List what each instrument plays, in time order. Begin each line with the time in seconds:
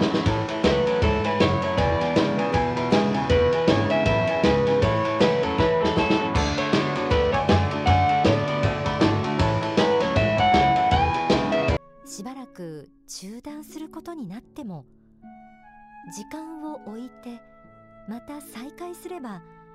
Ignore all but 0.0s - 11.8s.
Already playing: steel-string acoustic guitar E2 C#4 E4
0.01 snare
0.10 upright bass A1, clean electric guitar A2 F#3, steel-string acoustic guitar C#4 E4, snare
0.26 upright bass A1, clean electric guitar A2 E3, steel-string acoustic guitar A2, upright piano C#5 E5 A5, kick, ride
0.48 clean electric guitar A2 E3, upright piano C#5 E5 A5, ride
0.63 upright bass C#2, clean electric guitar A2 F#3 B4, steel-string acoustic guitar E3 A3 C#4 E4, upright piano C#5 E5 F#5, snare, ride
0.86 clean electric guitar A2 F#3, upright piano C#5 E5 A5, muted upright bass stroke, ride
1.01 upright bass D2, steel-string acoustic guitar G#2, clean electric guitar A2 E3 A4, upright piano C#5 E5 A5, kick, ride
1.24 clean electric guitar A2 E3 B4, upright piano C#5 E5 G#5, ride
1.39 upright bass F#1, steel-string acoustic guitar F#2, clean electric guitar A2 F#3 C#5, upright piano C#5 E5 F#5, snare, ride
1.62 clean electric guitar A2 F#3 C#5, upright piano C#5 E5 A5, muted upright bass stroke, ride
1.77 upright bass E1, steel-string acoustic guitar E2, clean electric guitar E2 B2 D5, upright piano B4 E5 G#5, kick, ride
1.99 clean electric guitar E2 B2, upright piano B4 E5 G#5, muted upright bass stroke, snare, ride
2.15 upright bass G#1, clean electric guitar E2 C#3, steel-string acoustic guitar D3 G#3 B3 E4, upright piano B4 E5 B5, snare, ride
2.36 upright bass B1, clean electric guitar E2 C#3, steel-string acoustic guitar B3 E4, upright piano B4 E5 G#5, ride
2.52 upright bass D2, clean electric guitar E2 B2, steel-string acoustic guitar B2, upright piano B4 E5 G#5, kick, ride
2.76 upright bass B1, clean electric guitar E2 B2, upright piano B4 E5 B5, ride
2.90 upright bass A1, clean electric guitar E2 C#3, steel-string acoustic guitar D3 G#3 B3 E4, upright piano B4 E5 G#5, snare, ride
3.13 upright bass E1, clean electric guitar E2 C#3, steel-string acoustic guitar B3 E4, upright piano B4 E5 G#5, ride
3.29 upright bass E1, clean electric guitar E2 B2 B4, steel-string acoustic guitar E2, upright piano B4 E5 F#5, kick, ride
3.52 clean electric guitar E2 B2, upright piano B4 E5 G#5, ride
3.67 upright bass G#1, clean electric guitar E2 C#3 C#5, steel-string acoustic guitar D3 G#3 B3 E4, upright piano B4 E5 G#5, snare, ride
3.90 clean electric guitar E2 C#3 E5, upright piano B4 E5 G#5, muted upright bass stroke, ride
4.05 upright bass A1, clean electric guitar E2 B2 E5, steel-string acoustic guitar F#2, upright piano B4 E5 B5, kick, ride
4.27 clean electric guitar E2 B2, upright piano B4 E5 G#5, muted upright bass stroke, ride
4.43 upright bass C#2, clean electric guitar E2 C#3 B4, steel-string acoustic guitar G#2, upright piano B4 E5 G#5, snare, ride
4.66 clean electric guitar E2 C#3, upright piano B4 E5 G#5, muted upright bass stroke, snare, ride
4.81 upright bass A1, clean electric guitar A2 E3 C#5, steel-string acoustic guitar A2, upright piano C#5 E5 A5, kick, ride
5.03 clean electric guitar A2 E3, upright piano C#5 E5 A5, ride
5.19 upright bass C#2, clean electric guitar A2 F#3 B4, steel-string acoustic guitar E3 A3 C#4 E4, upright piano C#5 E5 G#5, snare, ride
5.41 upright bass E2, clean electric guitar A2 F#3 A4, steel-string acoustic guitar C#4 E4, upright piano C#5 E5 A5, ride
5.57 steel-string acoustic guitar E2, clean electric guitar A2 E3 B4, upright piano C#5 E5 A5, kick, snare
5.80 upright bass E2, clean electric guitar A2 E3 A4, upright piano C#5 E5 A5
5.84 snare
5.95 upright bass D2, clean electric guitar A2 F#3 A4, steel-string acoustic guitar E3 A3 C#4 E4, upright piano C#5 E5 A5, kick, snare
6.10 snare
6.18 upright bass A1, clean electric guitar A2 F#3, steel-string acoustic guitar C#4 E4, upright piano C#5 E5 A5
6.33 upright bass D2, clean electric guitar D3 A3, steel-string acoustic guitar D3, upright piano D5 F#5 A5, kick, crash
6.56 clean electric guitar D3 A3 C#5, upright piano D5 F#5 A5, muted upright bass stroke, ride
6.73 upright bass D2, steel-string acoustic guitar D3 A3 D4 F#4, clean electric guitar D3 B3, upright piano D5 F#5 B5, snare, ride
6.95 upright bass F#2, clean electric guitar D3 B3, steel-string acoustic guitar D4 F#4, upright piano D5 F#5 A5, snare, ride
7.10 upright bass D2, steel-string acoustic guitar A2, clean electric guitar D3 A3 B4, upright piano D5 F#5 B5, kick, ride
7.32 clean electric guitar D3 A3 C#5, upright piano D5 F#5 G#5, muted upright bass stroke, kick, ride
7.48 upright bass F#2, steel-string acoustic guitar D3 A3 D4 F#4, clean electric guitar D3 A3 D5, upright piano D5 F#5 G#5, snare, ride
7.70 clean electric guitar D3 A3, steel-string acoustic guitar D4 F#4, upright piano D5 F#5 A5, muted upright bass stroke, ride
7.86 upright bass F#2, steel-string acoustic guitar D3, clean electric guitar D3 A3 F#5, upright piano D5 F#5 G#5, kick, ride
8.09 clean electric guitar D3 A3, upright piano D5 A5, muted upright bass stroke, ride
8.24 upright bass A2, steel-string acoustic guitar D3 A3 D4 F#4, clean electric guitar D3 B3 D5, upright piano D5 F#5 A5, snare, ride
8.47 clean electric guitar D3 B3, upright piano D5 F#5 A5, muted upright bass stroke, ride
8.62 steel-string acoustic guitar A2, upright bass B2, clean electric guitar D3 A3, upright piano D5 F#5 A5, kick, ride
8.84 clean electric guitar D3 A3, upright piano D5 F#5 B5, muted upright bass stroke, kick, ride
9.00 upright bass G#1, clean electric guitar D3 A3, steel-string acoustic guitar D3 A3 D4 F#4, upright piano D5 F#5 A5, snare, ride
9.22 clean electric guitar D3 A3, steel-string acoustic guitar D4 F#4, upright piano D5 F#5 A5, ride
9.38 upright bass A1, clean electric guitar A2 E3, steel-string acoustic guitar A2, upright piano C#5 E5 A5, kick, ride
9.60 clean electric guitar A2 E3, upright piano C#5 E5 A5, ride
9.77 upright bass A1, clean electric guitar A2 F#3 B4, steel-string acoustic guitar E3 A3 C#4 E4, upright piano C#5 E5 G#5, snare, ride
9.99 upright bass D2, clean electric guitar A2 F#3 C#5, steel-string acoustic guitar C#4 E4, upright piano C#5 E5 A5, snare, ride
10.14 upright bass A1, steel-string acoustic guitar G#2, clean electric guitar A2 E3 E5, upright piano C#5 E5 F#5, kick, ride
10.36 clean electric guitar A2 E3 F#5, upright piano C#5 E5 A5, muted upright bass stroke, kick, ride
10.51 upright bass C#2, steel-string acoustic guitar F#2, clean electric guitar A2 E3, upright piano C#5 E5 A5, snare, ride
10.74 clean electric guitar A2 E3, upright piano C#5 E5 A5, muted upright bass stroke, ride
10.90 upright bass E1, clean electric guitar E2 B2 G#5, steel-string acoustic guitar E2, upright piano B4 E5 G#5, kick, ride
11.13 clean electric guitar E2 B2, upright piano B4 E5 B5, ride
11.29 upright bass B1, clean electric guitar E2 C#3, steel-string acoustic guitar D3 G#3 B3 E4, upright piano B4 E5 B5, snare, ride
11.52 clean electric guitar E2 C#3 E5, steel-string acoustic guitar B3 E4, upright piano B4 E5 F#5, ride
11.63 clean electric guitar E5
11.68 upright bass C#2, clean electric guitar E2 B2 D5, steel-string acoustic guitar B2, upright piano B4 E5 B5, kick, ride